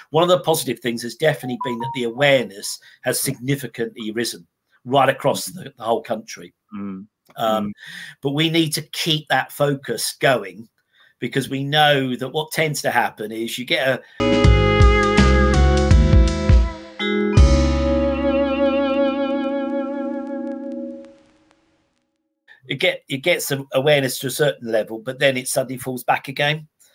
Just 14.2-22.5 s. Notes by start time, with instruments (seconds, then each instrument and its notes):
Already playing: double bass A1, vibraphone B3 D#4 E4 C#5, alto saxophone G#4
14.32 snare
14.44 double bass G#1, vibraphone G#3 E4 F#4 C5, kick, ride
14.80 kick, ride
15.03 ride
15.16 double bass C2, vibraphone G#3 E4 F#4 C5, snare, hi-hat pedal, ride
15.54 double bass C#2, alto saxophone F#4, ride
15.77 ride
15.90 double bass D#2, alto saxophone E4, kick, ride
16.13 kick
16.28 ride
16.49 kick, snare
16.99 vibraphone G#3 E4 F#4 G#4
17.33 vibraphone B3 D#4
17.37 double bass C#2, alto saxophone C#4, vibraphone E4 C#5, kick, crash